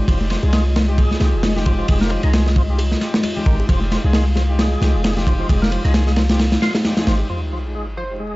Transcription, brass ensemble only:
0.08 G#3 D#4 F4 G4
0.43 G#3 D#4 F4 G#4
0.88 G#3 D#4 F4 G4
1.21 G#3 D#4 F4 G4
1.56 G#3 D#4 F4 G4
1.88 G#3 D#4 F4 G4
2.24 G#3 D#4 F4 G#4
2.69 G#3 D#4 F4 G4
3.01 G#3 D#4 F4 G4
3.36 G#3 D#4 F4 G4
3.69 G#3 D#4 F4 G4
4.04 G#3 D#4 F4 G#4
4.49 G#3 D#4 F4 G4
4.82 G#3 D#4 F4 G4
5.17 G#3 D#4 F4 G4
5.49 G#3 D#4 F4 G4
5.85 G#3 D#4 F4 G#4
6.29 G#3 D#4 F4 G4
6.85 G#3 D#4 F4 G4
6.97 G#3 D#4 F4 G#4
7.07 G#3 D#4 F4 G4
7.30 G#3 D#4 F4 G4
7.65 G#3 D#4 F4 G#4
8.10 G#3 D#4 F4 G4

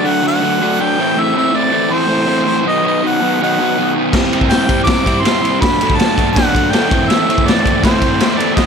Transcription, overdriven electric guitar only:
0.03 D3 F#3 A3 D4
0.22 D3 F#3 A3 D4
0.41 D3 F#3 A3 D4
0.60 D3 F#3 A3 D4
0.79 D3 F#3 A3 D4
0.98 A2 E3 A3 C4 E4
1.16 A2 E3 A3 C4 E4
1.35 A2 E3 A3 C4 E4
1.51 A2 E3 A3 C4 E4
1.70 A2 E3 A3 C4 E4
1.89 A2 E3 A3 C4
1.93 E4
2.07 A2 E3 A3 C4 E4
2.26 A2 E3 A3 C4 E4
2.44 A2 E3 A3 C4 E4
2.64 B2 D#3 F#3 B3 D#4
2.83 B2 D#3 F#3 B3 D#4
3.02 B2 D#3 F#3 B3 D#4
3.20 B2 D#3 F#3 B3 D#4
3.39 B2 D#3 F#3 B3 D#4
3.58 B2 D#3 F#3 B3 D#4
3.76 B2 D#3 F#3 B3 D#4
3.95 B2 D#3 F#3 B3 D#4
4.13 C3 G3 C4 E4
4.32 C3 G3 C4 E4
4.50 C3 G3 C4 E4
4.67 C3 G3 C4 E4
4.86 C3 G3 C4 E4
5.04 C3 G3 C4 E4
5.23 C3 G3 C4 E4
5.41 C3 G3 C4 E4
5.60 D3 F#3 A3 D4
5.80 D3 F#3 A3 D4
5.97 D3 F#3 A3 D4
6.17 D3 F#3 A3 D4
6.36 D3 F#3 A3 D4
6.54 D3 F#3 A3 D4
6.72 D3 F#3 A3 D4
6.88 A2 E3 A3 C4 E4
7.08 A2 E3 A3 C4 E4
7.27 A2 E3 A3 C4 E4
7.46 A2 E3 A3 C4 E4
7.61 A2 E3 A3 C4 E4
7.82 A2 E3 A3 C4 E4
8.00 A2 E3 A3 C4 E4
8.18 A2 E3 A3 C4
8.22 E4
8.37 A2 E3 A3 C4 E4
8.56 B2 D#3 F#3 B3
8.60 D#4

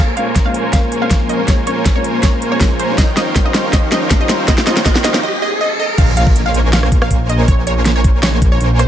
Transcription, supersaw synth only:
0.00 A#3 A#4 C5 C#5 G#5
1.11 A#3 A#4 C5 C#5 G#5
1.48 A#3 A#4 C5 C#5 G#5
2.61 A#3 A#4 C5 C#5 G#5
2.98 D#4 A#4 C5 C#5 F5 G5
3.73 D#4 A#4 C5 C#5 F5 G5
4.48 D#4 A#4 C5 C#5 F5 G5
4.86 D#4 A#4 C5 C#5 F5 G5
5.98 A#3 A#4 C5 C#5 G#5
7.11 A#3 A#4 C5 C#5 G#5
7.48 A#3 A#4 C5 C#5 G#5
8.61 A#3 A#4 C5 C#5 G#5

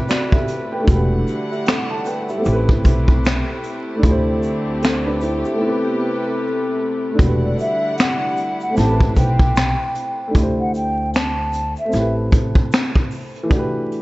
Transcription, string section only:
Already playing: C3 A3 E4 G4 B4
0.88 D3 G3 A3 F#5
2.45 C4 G4 B4
4.03 D3 C4 G4
5.61 C3 B4
7.19 D3 G3 E4 F#5
8.77 C4 G4 B4

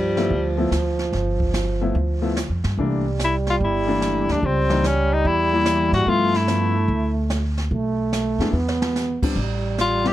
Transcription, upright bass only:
Already playing: G2
0.30 D2
0.71 D2
1.12 G1
1.95 D2
2.49 F2
2.64 G2
2.77 C2
3.60 G1
4.29 D2
4.43 C#2
5.25 E2
5.92 G#2
6.06 G2
6.88 D2
7.71 B1
8.39 F2
8.53 E2
9.22 muted upright bass stroke
9.36 A1

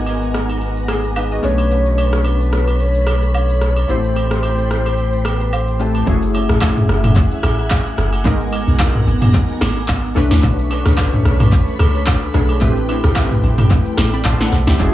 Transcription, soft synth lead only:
1.44 C#5
2.26 B4
2.80 C#5
3.35 C#5
3.89 C5
5.26 B4
5.53 C5
5.81 A5

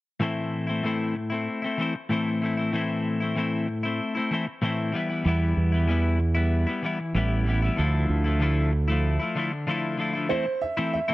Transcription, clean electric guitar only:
0.20 A2 E3 A3 C4 E4
0.67 C4 E4
0.71 A3
0.83 A2 E3 A3 C4 E4
1.16 muted clean electric guitar stroke
1.30 A3 C4 E4
1.62 A3 C4 E4
1.78 E3 A3 C4
1.82 E4
1.95 muted clean electric guitar stroke
2.09 A2 E3 A3 C4 E4
2.42 E3 A3 C4 E4
2.57 A3 C4 E4
2.72 A2 E3 A3 C4 E4
3.20 A3 C4 E4
3.35 A2 E3 A3 C4 E4
3.68 muted clean electric guitar stroke
3.83 A3 C4 E4
4.15 A3 C4 E4
4.31 E3 A3 C4 E4
4.47 muted clean electric guitar stroke
4.62 A2 E3 A3 C4 E4
4.92 E3 G3 B3 E4
5.09 G3 B3 E4
5.25 E3 G3 B3 E4
5.72 G3 B3 E4
5.88 E3 G3 B3 E4
6.20 muted clean electric guitar stroke
6.35 G3 B3 E4
6.67 G3 B3 E4
6.83 E3 G3 B3 E4
7.00 muted clean electric guitar stroke
7.15 E3 G3 B3 E4
7.46 E3 G3 B3 E4
7.62 G3 B3 E4
7.77 D3 F3 A3 E4
8.24 F3 A3 E4
8.40 D3 F3 A3 E4
8.72 muted clean electric guitar stroke
8.88 F3 A3 E4
9.19 F3 A3 E4
9.35 D3 F3 A3 E4
9.53 muted clean electric guitar stroke
9.67 D3 F3 A3 E4
9.97 D3 F3 A3 E4
10.13 F3 A3 E4
10.30 E3 A3 C4 E4
10.46 muted clean electric guitar stroke
10.77 E3 A3 C4 E4
11.08 E3 A3 C4 E4

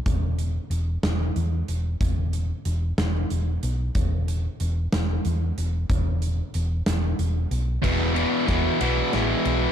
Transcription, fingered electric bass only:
0.06 E1
0.70 E1
1.03 E1
1.36 E2
1.69 E1
2.00 E1
2.66 E1
2.98 E1
3.31 E1
3.63 B1
3.95 E1
4.61 E1
4.93 E1
5.25 E2
5.58 E1
5.90 E1
6.55 E1
6.87 E1
7.19 E1
7.51 B1
7.84 E1
8.49 E1
8.81 B1
9.14 A1
9.46 B1

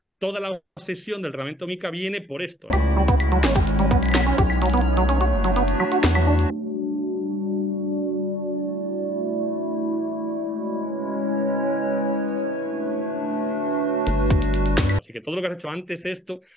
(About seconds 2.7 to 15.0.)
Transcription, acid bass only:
2.73 G4
2.96 G3
3.08 B3
3.32 F#3
3.44 C#4
3.56 G4
3.79 G3
3.91 B3
4.15 F#3
4.26 C#4
4.38 G4
4.62 F#3
4.74 B3
4.97 F#3
5.09 C#4
5.21 F#4
5.44 F#3
5.56 B3
5.80 F#3
5.92 F#4
6.03 B3
6.15 F#3
6.27 D4

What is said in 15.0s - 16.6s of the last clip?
Así que todo lo que has hecho antes de esto